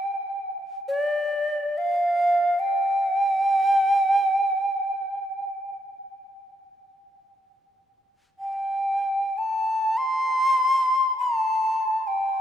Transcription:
Already playing: G5
0.88 C#5
1.00 D5
1.78 F5
2.59 G5
8.39 G5
9.38 A5
9.97 C6
11.18 A5
12.07 G5

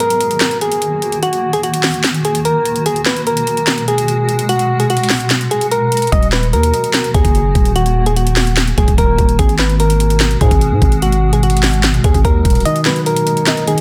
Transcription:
Already playing: D#3 A#3 F#4
0.00 A#4, closed hi-hat
0.10 closed hi-hat
0.21 closed hi-hat
0.31 closed hi-hat
0.40 snare, clap, closed hi-hat
0.51 closed hi-hat
0.61 G#4, closed hi-hat
0.72 closed hi-hat
0.82 closed hi-hat
1.02 closed hi-hat
1.12 closed hi-hat
1.23 F#4, closed hi-hat
1.33 closed hi-hat
1.53 G#4, closed hi-hat
1.63 F#4, closed hi-hat
1.74 closed hi-hat
1.83 snare, clap, open hi-hat
1.94 closed hi-hat
2.04 snare, clap, closed hi-hat
2.14 closed hi-hat
2.25 G#4, closed hi-hat
2.35 closed hi-hat
2.45 A#4, closed hi-hat
2.65 closed hi-hat
2.76 closed hi-hat
2.86 B2 G#3 G#4, closed hi-hat
2.96 closed hi-hat
3.06 B4, snare, clap
3.16 closed hi-hat
3.27 A#4, closed hi-hat
3.37 closed hi-hat
3.47 closed hi-hat
3.57 closed hi-hat
3.67 snare, clap, closed hi-hat
3.78 closed hi-hat
3.88 G#4, closed hi-hat
3.98 closed hi-hat
4.08 closed hi-hat
4.29 closed hi-hat
4.39 closed hi-hat
4.49 F#4, closed hi-hat
4.59 closed hi-hat
4.80 G#4, closed hi-hat
4.90 F#4, closed hi-hat
4.97 closed hi-hat
5.03 closed hi-hat
5.10 snare, clap, open hi-hat
5.20 closed hi-hat
5.30 snare, clap, closed hi-hat
5.41 closed hi-hat
5.51 G#4, closed hi-hat
5.61 closed hi-hat
5.71 A#4, closed hi-hat
5.92 closed hi-hat
5.97 closed hi-hat
6.02 closed hi-hat
6.07 closed hi-hat
6.12 D#1 D#3 A#3 D#5, kick, closed hi-hat
6.23 closed hi-hat
6.32 B4, snare, clap
6.43 closed hi-hat
6.53 D#2 A#4, closed hi-hat
6.63 closed hi-hat
6.74 closed hi-hat
6.84 closed hi-hat
6.94 snare, clap, closed hi-hat
7.04 closed hi-hat
7.14 D#2 G#4, kick, closed hi-hat
7.25 F#1, kick, closed hi-hat
7.35 closed hi-hat
7.55 D#1, kick, closed hi-hat
7.65 closed hi-hat
7.76 F#4, closed hi-hat
7.86 closed hi-hat
8.06 G#4, closed hi-hat
8.16 F#4, closed hi-hat
8.27 closed hi-hat
8.36 snare, clap, open hi-hat
8.47 closed hi-hat
8.57 snare, clap, closed hi-hat
8.67 closed hi-hat
8.78 D#1 G#4, kick, closed hi-hat
8.88 D#1, kick, closed hi-hat
8.98 D#1 A#4, kick, closed hi-hat
9.18 D#1, kick, closed hi-hat
9.29 closed hi-hat
9.39 G#1 B2 G#3 F#4 G#4, kick, closed hi-hat
9.49 closed hi-hat
9.59 B4, snare, clap
9.70 closed hi-hat
9.80 A#4, closed hi-hat
9.90 closed hi-hat
10.00 closed hi-hat
10.10 closed hi-hat
10.20 snare, clap, closed hi-hat
10.31 closed hi-hat
10.41 G#2 G#4, kick, closed hi-hat
10.51 G#1, kick, closed hi-hat
10.61 closed hi-hat
10.72 G#2
10.82 G#1, kick, closed hi-hat
10.92 closed hi-hat
11.02 F#4, closed hi-hat
11.12 closed hi-hat
11.33 G#4, closed hi-hat
11.43 F#4, closed hi-hat
11.50 closed hi-hat
11.57 closed hi-hat
11.63 snare, clap, open hi-hat
11.74 closed hi-hat
11.83 snare, clap, closed hi-hat
11.94 closed hi-hat
12.04 D#2 G#4, kick, closed hi-hat
12.14 G#1, kick, closed hi-hat
12.25 D#2 A#4, kick, closed hi-hat
12.45 D#1, kick, closed hi-hat
12.50 closed hi-hat
12.55 closed hi-hat
12.60 closed hi-hat
12.65 D#3 A#3 D#5, closed hi-hat
12.76 closed hi-hat
12.85 F#3 B4, snare, clap
12.96 closed hi-hat
13.06 A#4, closed hi-hat
13.16 closed hi-hat
13.27 closed hi-hat
13.37 closed hi-hat
13.47 D#5, snare, clap, closed hi-hat
13.57 closed hi-hat
13.67 D#3 G#4, closed hi-hat
13.78 closed hi-hat

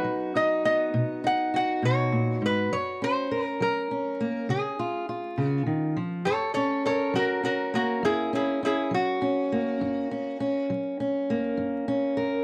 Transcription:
Already playing: B3 D#4 F#4 B4
0.04 F#3
0.35 D#4 D#5
0.65 B3 D#5
0.94 B2
1.24 D#4 F#5
1.54 F#4 F#5
1.82 B2 C#5
2.12 A#2
2.42 G#2
2.46 B4
2.73 F#2 C#5
3.02 C#4 C5
3.31 A#4
3.46 A#4
3.60 F#3 A#4
3.91 C#4
4.20 A#3
4.49 C#3 G#4
4.79 F4
5.09 F4
5.38 C#3
5.46 F#4
5.66 D#3
5.97 F3
6.25 F#2 A4 C#5
6.54 C#4 A4 C#5
6.85 A4 A#4 C#5
7.14 F#3 F#4 A#4
7.43 C#4 F#4 A#4
7.74 A#3 F#4 A#4
8.03 F#2 E4 G#4
8.33 C#4 E4 G#4
8.63 C#4 E4 G#4
8.91 F#3 F#4
9.22 C#4
9.52 A#3
9.81 F#2
10.11 C#4
10.40 C#4
10.70 F#3
11.00 C#4
11.30 A#3
11.57 F#2
11.88 C#4
12.17 A#4

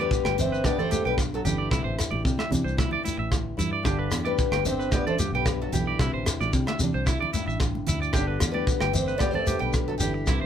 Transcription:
Already playing: G2 D3 B3 D4
0.00 G3 G4 B4
0.11 B3, kick, shekere
0.25 G1 G5, cross-stick, high conga
0.38 D3 C4 D4 C5 E5, closed hi-hat, low conga, shekere
0.52 B4, shekere
0.64 B3 D4 G4 B4 D5, kick, cross-stick, high conga, shekere
0.78 A3 A4 C5 D5, low conga
0.91 G2 B3 G4, closed hi-hat, high conga, shekere
1.05 B1 G3 G4 B4 G5
1.18 kick, cross-stick, shekere
1.34 F#3 F#4 A4
1.45 G1 D4 E4 G4, closed hi-hat, low conga, shekere
1.50 E3
1.58 D5
1.71 C2 C3 E4, kick, cross-stick, shekere
1.84 A1 C5
1.99 cross-stick, closed hi-hat, shekere
2.11 A1 D5, high conga
2.25 C3 G3, kick, shekere
2.38 E5, cross-stick, high conga
2.50 C3 E3 D4, closed hi-hat, low conga, shekere
2.64 C2 C5, shekere
2.77 E4, kick, cross-stick, high conga, shekere
2.91 D5, low conga
3.03 G3 E4, muted nylon-string guitar stroke, closed hi-hat, high conga
3.07 shekere
3.18 A1 E5
3.32 kick, cross-stick, shekere
3.57 G2 E4, closed hi-hat, low conga, shekere
3.73 D5
3.83 G1 G2 D4 G4, kick, cross-stick, shekere
3.87 D3 G4
3.99 B4
4.11 E2, cross-stick, closed hi-hat, shekere
4.25 G3 G4 B4 D5, high conga
4.39 B3, kick, shekere
4.52 G1 G5, cross-stick, high conga
4.64 D3 D4 C5 E5, closed hi-hat, low conga, shekere
4.68 C4
4.79 B4, shekere
4.92 B3 G4 B4 D5, muted nylon-string guitar stroke, kick, cross-stick, high conga, shekere
5.07 A3 A4 C5 D5, low conga
5.18 G2 B3 G4, closed hi-hat, high conga, shekere
5.33 B1 G3 G4 B4 G5
5.46 kick, cross-stick, shekere
5.61 F#3 F#4 A4
5.72 B1 E3 E4 G4, muted nylon-string guitar stroke, closed hi-hat, low conga, shekere
5.87 D5
5.99 C2 C3 E4, kick, cross-stick, shekere
6.14 A1 C5
6.26 cross-stick, closed hi-hat, shekere
6.41 A1 D5, high conga, shekere
6.53 C3 G3, kick, shekere
6.67 E5, cross-stick, high conga
6.79 C3 D4, closed hi-hat, low conga, shekere
6.94 C2 C5
7.06 E4, kick, cross-stick, shekere
7.20 D5, low conga
7.33 G2 G3 E4, closed hi-hat, high conga, shekere
7.48 A1 E5, shekere
7.60 kick, cross-stick, shekere
7.75 high conga
7.87 D2 E4, closed hi-hat, low conga, shekere
8.02 D5, shekere
8.13 G1 D3 D4 G4, muted nylon-string guitar stroke, kick, cross-stick, shekere
8.17 B3 D4
8.27 B4
8.40 E2, cross-stick, closed hi-hat, shekere
8.52 G3 G4 B4 D5, high conga
8.67 kick, shekere
8.71 B3
8.80 G1 G5, cross-stick, high conga
8.93 D3 C4 D4 C5 E5, closed hi-hat, low conga, shekere
9.07 B4, shekere
9.17 B3 G4 B4 D5, kick, cross-stick, high conga, shekere
9.23 G4
9.31 A3 A4 C5, low conga
9.35 D5
9.47 G2 B3 G4, closed hi-hat, high conga, shekere
9.59 B1 G3 G4 B4 G5
9.73 kick, cross-stick, shekere
9.88 F#3 F#4 A4
9.98 G1 E3 D4 E4 G4, closed hi-hat, low conga, shekere
10.14 muted clean electric guitar stroke
10.27 C2 C3 E4, kick, cross-stick, shekere
10.41 C5

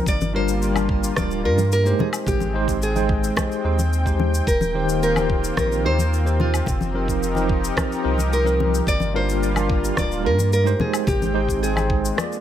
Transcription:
0.06 G1 G3 A#3 F4 D5, kick, shaker
0.21 high conga, shaker
0.33 G3 D4 F4 A#4 C5
0.48 shaker
0.62 shaker
0.74 G3 D4 F4 A#4, high conga, low woodblock, shaker
0.89 kick
1.04 shaker
1.16 D1 G3 D4 F4 A#4 D5, kick, cross-stick, high conga, shaker
1.31 shaker
1.44 G2 G3 D4 F4 A#4
1.58 high conga, shaker
1.72 A#4, shaker
1.84 G#3 D#4 G4 C5, shaker
1.99 G#3 C4 G#4 G5, high conga, low conga
2.13 low woodblock, shaker
2.27 G#1 G4, kick, low conga, shaker
2.40 high conga, shaker
2.54 G#3 D#4 G4 C5
2.68 kick, shaker
2.82 G#4, shaker
2.95 G#3 D#4 C5 G5, high conga, shaker
3.09 kick
3.24 shaker
3.36 G#3 D#4 G4 C5, kick, cross-stick, high conga, low woodblock, shaker
3.52 shaker
3.64 D#2 G#3 D#4 G4 C5
3.79 high conga, shaker
3.93 shaker
4.05 G#3 D#4 G4 C5, kick, shaker
4.20 high conga
4.34 shaker
4.47 D#1 D#3 A#3 C4 F4 A#4, kick, shaker
4.61 high conga, shaker
4.74 D#3 D#4 G4 C5
4.89 shaker
5.03 A#4, shaker
5.15 D#3 D#4 G4 C5, high conga, low woodblock, shaker
5.30 kick
5.44 shaker
5.57 A#1 D#3 D#4 G4 A#4 C5, kick, cross-stick, high conga, shaker
5.72 shaker
5.84 D#2 D#3 D#4 G4 C5
5.98 high conga, shaker
6.13 shaker
6.25 D#3 D#4 G4 C5, shaker
6.40 F4, high conga, low conga
6.54 low woodblock, shaker
6.66 F1 F3 D#4 G4 A#4, kick, low conga, shaker
6.81 high conga, shaker
6.94 F3 C4 D#4 A#4
7.08 kick, shaker
7.23 shaker
7.35 F3 C4 D#4 A#4, high conga, shaker
7.49 kick
7.64 shaker
7.76 F3 C4 D#4 A#4, kick, cross-stick, high conga, low woodblock, shaker
7.92 shaker
8.03 C2 F3 C4 D#4 A#4
8.18 high conga, shaker
8.33 A#4, shaker
8.44 F3 C4 D#4 A#4, shaker
8.60 high conga
8.74 shaker
8.87 G1 G3 A#3 F4 D5, kick, shaker
9.00 high conga, shaker
9.14 G3 D4 F4 A#4 C5
9.29 shaker
9.43 shaker
9.55 G3 D4 F4 A#4, high conga, low woodblock, shaker
9.70 kick
9.84 shaker
9.96 D1 G3 D4 F4 A#4 D5, kick, cross-stick, high conga, shaker
10.12 shaker
10.23 G2 G3 D4 F4 A#4
10.38 high conga, shaker
10.53 A#4, shaker
10.64 G#3 D#4 G4 C5, shaker
10.79 G#3 C4 G#4 G5, high conga, low conga
10.94 low woodblock, shaker
11.07 G#1 G4, kick, low conga, shaker
11.22 high conga, shaker
11.34 G#3 D#4 G4 C5
11.49 kick, shaker
11.63 G#4, shaker
11.75 G#3 D#4 C5 G5, high conga, low woodblock, shaker
11.90 kick
12.05 shaker
12.16 A#3 D4 F4 G#4 D5, cross-stick, high conga, low woodblock, shaker
12.32 shaker

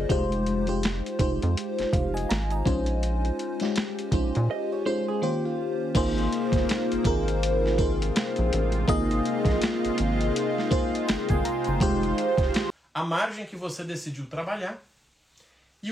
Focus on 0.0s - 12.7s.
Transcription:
Already playing: A#3 D#4 F4 G#4 A#4 C5
0.09 F1 G#3 D#4 F4 G4 C5, kick, closed hi-hat
0.32 closed hi-hat
0.46 closed hi-hat
0.67 G#3 D#4 F4 G4 C5, closed hi-hat
0.83 finger snap, snare, closed hi-hat
1.06 closed hi-hat
1.19 F1 G#3 D#4 F4 G4 C5, kick, closed hi-hat
1.42 F2, closed hi-hat
1.57 closed hi-hat
1.78 F1, snare, closed hi-hat
1.93 F1 C5 F5, kick, closed hi-hat
2.14 D#5 G#5, closed hi-hat
2.29 G#1 F5 A#5, finger snap, snare, closed hi-hat
2.50 D#5 G#5, closed hi-hat
2.65 A#1 G#3 C#4 D#4 F4 C5, kick, closed hi-hat
2.86 closed hi-hat
3.03 closed hi-hat
3.25 closed hi-hat
3.39 closed hi-hat
3.60 G#3 C#4 D#4 F4 G4, snare, closed hi-hat
3.76 finger snap, snare, closed hi-hat
3.99 closed hi-hat
4.12 A#1 G#3 C#4 D#4 F4 C5, kick, closed hi-hat
4.35 A#2, closed hi-hat
4.51 D#5
4.72 C#5
4.85 G#3 C#4 D#4 F4 C5
5.08 G#4
5.22 D#3 A#3 C#4 F4 G4 C5
5.45 F4
5.94 G#1 C3 G#3 A#3 D#4 F4 G#4 C5, kick, closed hi-hat, crash
6.18 closed hi-hat
6.32 closed hi-hat
6.52 G1, kick, closed hi-hat
6.56 snare
6.69 finger snap, snare, closed hi-hat
6.92 G#1, closed hi-hat
7.04 G#1 A#3 D#4 F4 G#4 A#4, kick, closed hi-hat
7.28 closed hi-hat
7.43 closed hi-hat
7.66 snare
7.78 A#3 D#4 F4 G#4 C5, kick, closed hi-hat
8.02 closed hi-hat
8.16 finger snap, snare, closed hi-hat
8.36 A#1, closed hi-hat
8.53 A1, closed hi-hat
8.72 closed hi-hat
8.86 G#1 A#3 D#4 F4 G#4 C5 D#5, kick, closed hi-hat
9.11 closed hi-hat
9.25 closed hi-hat
9.45 A#1, kick, closed hi-hat
9.49 snare
9.62 finger snap, snare, closed hi-hat
9.85 G#1, closed hi-hat
9.98 G#1, closed hi-hat
10.21 closed hi-hat
10.36 closed hi-hat
10.58 snare
10.70 A#3 D#4 F4 G#4 C5, kick, closed hi-hat
10.95 closed hi-hat
11.08 G1 C5 G5, finger snap, snare, closed hi-hat
11.29 G1 D#5 G#5, kick, closed hi-hat
11.45 F5 A#5, closed hi-hat
11.64 F#1 G5 C6, closed hi-hat
11.80 F1 D#3 G#3 D#4 F4 G4 C5, kick, closed hi-hat
12.03 closed hi-hat
12.18 closed hi-hat
12.37 F1, kick, closed hi-hat
12.42 snare
12.54 finger snap, snare, closed hi-hat

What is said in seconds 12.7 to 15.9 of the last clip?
A margem que você decidiu trabalhar e